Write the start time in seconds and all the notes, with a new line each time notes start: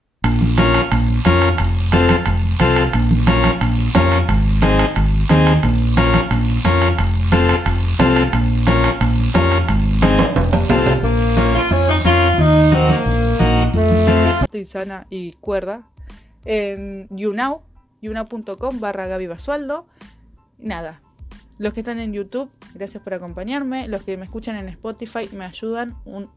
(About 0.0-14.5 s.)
0.24 A#1, high conga, high timbale, long guiro
0.41 high conga
0.58 C#4 F4 A#4, high conga, high timbale, short guiro
0.74 high timbale, short guiro
0.91 A#1, high timbale, long guiro
1.09 high conga
1.25 F2 C#4 F4 A#4, high conga, high timbale, short guiro
1.42 high timbale, short guiro
1.58 F1, high conga, high timbale, long guiro
1.92 C4 F4 A4, high conga, high timbale, short guiro
2.09 high conga, high timbale, short guiro
2.26 F1, high timbale, long guiro
2.43 high conga
2.60 C2 C4 F4 A4, high conga, high timbale, short guiro
2.76 high timbale, short guiro
2.93 A#1, high conga, high timbale, long guiro
3.11 high conga
3.27 C#4 F4 A#4, high conga, high timbale, short guiro
3.44 high conga, high timbale, short guiro
3.61 A#1, high timbale, long guiro
3.78 high conga
3.95 F2 C#4 F4 A#4, high conga, high timbale, low timbale, short guiro
4.12 high timbale, short guiro
4.28 G#1, high conga, high timbale, long guiro
4.62 C4 D#4 G#4, high conga, high timbale, short guiro
4.79 high timbale, short guiro
4.96 G#1, high timbale, long guiro
5.13 high conga
5.29 D#2 C4 D#4 G#4, high conga, high timbale, short guiro
5.47 high timbale, short guiro
5.63 A#1, high conga, high timbale, long guiro
5.97 C#4 F4 A#4, high conga, high timbale, short guiro
6.14 high conga, high timbale, short guiro
6.31 A#1, high timbale, long guiro
6.48 high conga
6.65 F2 C#4 F4 A#4, high conga, high timbale, short guiro
6.82 high timbale, short guiro
6.98 F1, high conga, high timbale, long guiro
7.32 C4 F4 A4, high conga, high timbale, short guiro
7.49 high timbale, short guiro
7.66 F1, high timbale, long guiro
7.83 high conga
7.99 C2 C4 F4 A4, high conga, high timbale, low timbale, short guiro
8.16 high timbale, short guiro
8.33 A#1, high conga, high timbale, long guiro
8.67 C#4 F4 A#4, high conga, high timbale, short guiro
8.84 high timbale, short guiro
9.01 A#1, high timbale, long guiro
9.18 high conga
9.34 F2 C#4 F4 A#4, high conga, high timbale, low timbale, short guiro
9.51 high timbale, short guiro
9.68 G#1, high conga, high timbale, long guiro
10.02 C4 D#4 G#4, high conga, high timbale, short guiro
10.19 high conga, high timbale, short guiro
10.36 F1, low conga, high timbale, long guiro
10.53 high conga, low timbale
10.69 C2 C4 F4 A4, low conga, low timbale, short guiro
10.86 low conga, low timbale, short guiro
11.03 A#1 A#3, high conga, long guiro
11.37 C#4 F4 A#4, high conga, short guiro
11.54 F4, short guiro
11.71 F2 C#4, long guiro
11.88 D#4, high conga
12.04 F2 C#4 F4 A#4, high conga, short guiro
12.21 short guiro
12.38 D#2 D#4, high conga, long guiro
12.72 C4 D#4 F#4 A#4, high conga, short guiro
12.89 A#3, high conga, short guiro
13.06 A#1, long guiro
13.23 high conga
13.39 A#1 D#4 F#4 A#4, high conga, short guiro
13.56 short guiro
13.74 F2 A3, high conga, long guiro
13.90 high conga
14.07 C4 F4 A4, high conga, short guiro
14.24 F4, short guiro
14.41 C2 C#4, long guiro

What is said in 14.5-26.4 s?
estoy sana y cuerda. En YouNow, younow.com barra Gaby Basualdo. Nada, los que están en YouTube, gracias por acompañarme. Los que me escuchan en Spotify me ayudan un